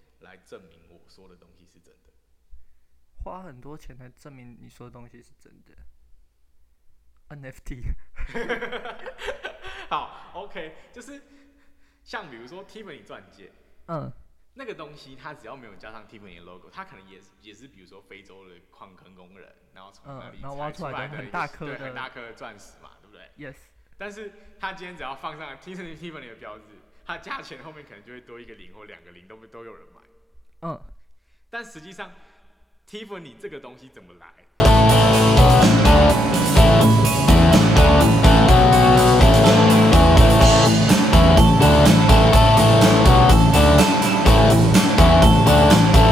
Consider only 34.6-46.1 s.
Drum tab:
CC |----------------|----------------|----------------|x---------------|
HH |x-x-x-xxx-x-x-xx|x-x-x-x-x-x-x-x-|x-x-x-xxx-x-x-xx|--x-x-x-x-x-x-x-|
SD |--------o-------|--------o-------|--------o-------|----o-------o---|
BD |o-----o---o-----|o-----o---o---o-|o-----o-----o-o-|o-----o-o-----o-|

CC |----------------|----------------|
HH |x-x-x-x-x-x-x-x-|x-x-x-x-x-x-x-x-|
SD |----o-------o-o-|----o-------o---|
BD |o-----o-o-------|o-----o-o-----o-|